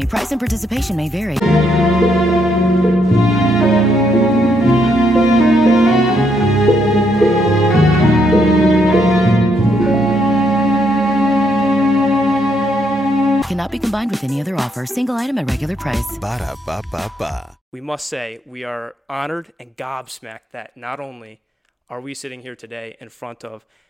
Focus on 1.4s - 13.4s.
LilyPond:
<<
  \new Staff \with { instrumentName = "Violin section" } { \time 3/4 \key bes \minor \tempo 4 = 110 f'2~ f'8 r8 | f'4 ees'8 des'4. | f'4 f'8 ees'8 f'8 ges'8 | aes'2 aes'4 |
ges'8 ees'4. f'8 r8 | des'2.~ | des'2. | }
  \new Staff \with { instrumentName = "Ambient pad" } { \time 3/4 \key bes \minor <ges bes f''>2. | r2. | r2. | r2. |
r2. | r2. | r2. | }
  \new Staff \with { instrumentName = "Cello" } { \clef bass \time 3/4 \key bes \minor ges2~ ges8 r8 | aes2 bes8 bes8~ | bes2. | aes2 f4 |
ges4 aes8 ges8 f8 r8 | aes2.~ | aes2. | }
  \new Staff \with { instrumentName = "Felt piano" } { \clef bass \time 3/4 \key bes \minor ees,8 ges8 bes'8 f''8 ges8 bes'8 | bes,,8 f,8 <aes f' des''>8 aes8 <aes f' des''>8 f,8 | c,8 c8 <bes f' c''>8 bes8 <bes f' c''>8 c8 | des,8 aes,8 <aes f' bes'>8 aes8 <aes f' bes'>8 aes,8 |
ees,8 bes,8 <ges f' bes'>8 ges8 <ges f' bes'>8 bes,8 | <bes,, bes, aes f' des'' f''>2.~ | <bes,, bes, aes f' des'' f''>2. | }
>>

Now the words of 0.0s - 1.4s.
Price and participation may vary.